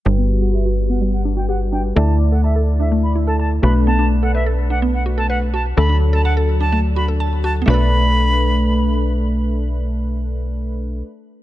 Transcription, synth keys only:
\new Staff \with { instrumentName = "Synth keys" } { \time 4/4 \key b \minor \tempo 4 = 126 <g fis' b'>1 | <a e' d''>2.~ <a e' d''>8 <a d' b'>8~ | <a d' b'>2.~ <a d' b'>8 r8 | <fis d' a'>1 |
<a d' b'>1~ | <a d' b'>1 | }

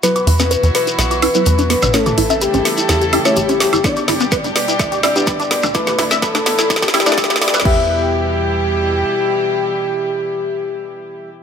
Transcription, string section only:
\new Staff \with { instrumentName = "String section" } { \clef bass \time 4/4 \key e \dorian \tempo 4 = 126 << { <b, fis e' fis'>1 | <cis a e' a'>1 | <b, g d' g'>1 | <a, e d' e'>1 |
<b, e g e' g'>1~ | <b, e g e' g'>1 | } \\ { e1~ | e1 | d1~ | d1 |
r1 | r1 | } >> }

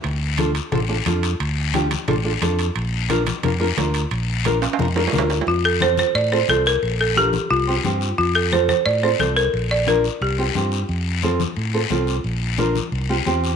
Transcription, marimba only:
\new Staff \with { instrumentName = "Marimba" } { \time 4/4 \key f \major \tempo 4 = 177 r1 | r1 | r1 | r1 |
f'8 a'8 c''8 c''8 d''8 c''8 a'8 bes'8~ | bes'8 a'8 g'4 f'4. r8 | f'8 a'8 c''8 c''8 d''8 c''8 a'8 bes'8~ | bes'8 d''8 bes'4 g'4. r8 |
r1 | r1 | }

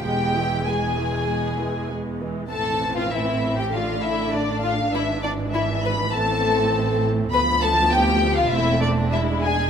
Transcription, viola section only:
\new Staff \with { instrumentName = "Viola section" } { \clef bass \time 4/4 \key a \minor \tempo 4 = 99 << { b8 gis8 b8 gis8 b8 gis8 b8 gis8 | c'2 d'2~ | d'2 c'2 | b2 c'4 d'4 | } \\ { gis8 e8 gis8 e8 gis8 e8 gis8 e8 | e2 d2 | e1 | f2 a4 gis4 | } >> }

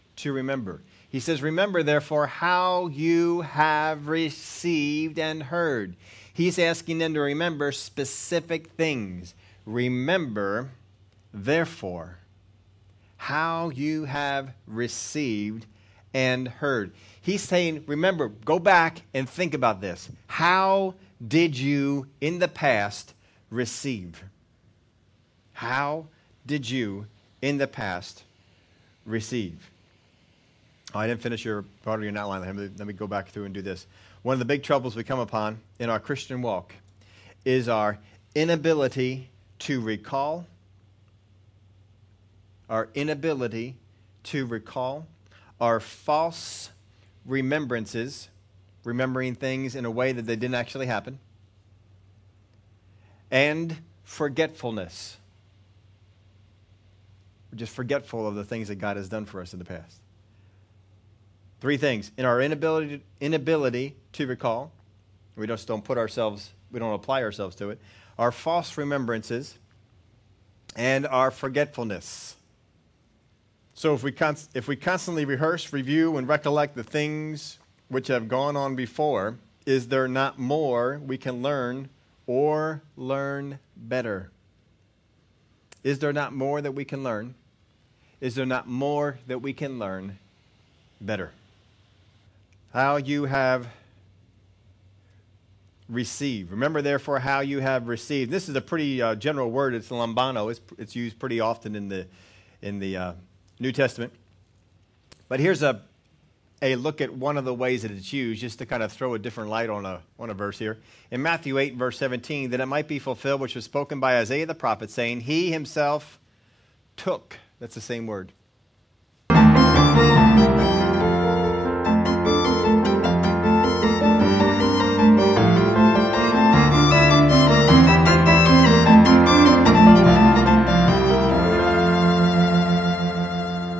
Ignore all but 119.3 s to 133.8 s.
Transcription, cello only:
\new Staff \with { instrumentName = "Cello" } { \time 3/4 \key f \major \tempo 4 = 151 a8 c'8 d'8 bes8 a8 g8 | g4 f4. r8 | a8 c'8 d'8 c'8 a8 g8 | f8 g8 a8 c'8 bes8 a8 |
g8 bes8 c'8 bes8 a8 g8 | f8 g8 a8 g8 bes8 a8 | bes8 d'8 e'8 d'8 c'8 bes8 | c'8 e'8 f'8 e'8 c'8 bes8 |
a8 c'8 d'8 c'8 bes16 a8 g16 | f16 a8 bes16 a8 f8 g4 | f2.~ | f2. | }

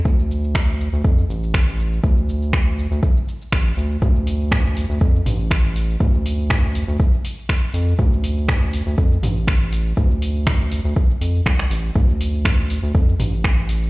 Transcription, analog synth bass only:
\new Staff \with { instrumentName = "Analog synth bass" } { \clef bass \time 4/4 \key d \minor \tempo 4 = 121 d,4.~ d,16 d,16 f,8 a,,4. | d,4.~ d,16 d,16 r4 a,,8 d,8 | d,4.~ d,16 d,16 f,8 a,,4. | d,4.~ d,16 d,16 r4. f,8 |
d,4.~ d,16 d,16 f,8 a,,4. | d,4.~ d,16 d,16 r8 f,8 c,8 a,,8 | d,4.~ d,16 d,16 f,8 a,,4. | }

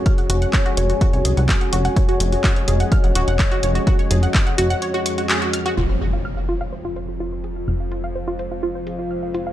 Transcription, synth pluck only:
\new Staff \with { instrumentName = "Synth pluck" } { \time 4/4 \key f \phrygian \tempo 4 = 126 f'''16 ges''16 ges'16 ges''16 des''16 ges'16 des''16 ges'16 ges'16 des''16 aes'16 ges''16 f'''16 ges''16 ges'16 ges''16 | des''16 ges'16 des''16 ges'16 ges'16 des''16 aes'16 ges''16 f'''16 ges''16 ges'16 ges''16 des''16 ges'16 des''16 ges'16 | ges'16 des''16 aes'16 ges''16 f'''16 ges''16 ges'16 ges''16 des''16 ges'16 des'''16 ges'16 aes'16 ges'16 f'''16 ges'16 | f'16 c''16 aes'16 f''16 f'''16 f''16 f'16 f''16 c''16 f'16 c''16 f'16 f'16 c''16 aes'16 f''16 |
f'''16 f''16 f'16 f''16 c''16 f'16 c''16 f'16 f'16 c''16 aes'16 f''16 f'''16 f''16 f'16 f''16 | }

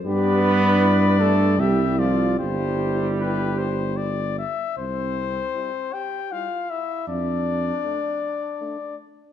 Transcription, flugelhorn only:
\new Staff \with { instrumentName = "Flugelhorn" } { \time 3/4 \key c \major \tempo 4 = 78 b'4. a'8 g'8 f'8 | g'2~ g'8 r8 | c'4. g'8 f'8 e'8 | d'2~ d'8 r8 | }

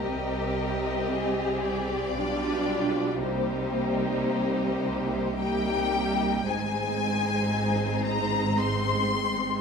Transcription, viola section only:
\new Staff \with { instrumentName = "Viola section" } { \time 3/4 \key c \minor \tempo 4 = 56 <g c'>2 <g d'>4 | <g bes>2 <g bes>4 | \key aes \lydian <aes c'>2. | }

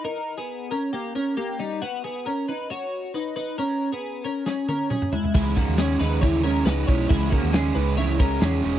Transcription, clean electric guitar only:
\new Staff \with { instrumentName = "Clean electric guitar" } { \time 4/4 \key cis \dorian \tempo 4 = 136 <dis' ais'>8. <b gis'>8. <cis' ais'>8 <ais g'>8 <cis' ais'>8 <ais g'>8 <g dis'>8 | <b fis'>8 <b gis'>8 <cis' ais'>8 <dis' b'>8 <fis' cis''>4 <dis' b'>8 <dis' b'>8 | <cis' ais'>8. <b gis'>8. <cis' ais'>8 <cis' gis'>8 <cis' ais'>8 <cis' gis'>8 <gis e'>8 | <gis e'>8 <ais fis'>8 <cis' gis'>8 <dis' b'>8 <e' cis''>8 <cis' ais'>8 <dis' b'>8 <e' cis''>8 |
<gis e'>8 <ais fis'>8 <cis' gis'>8 <dis' b'>8 <e' cis''>8 <cis' ais'>8 <cis' gis'>4 | }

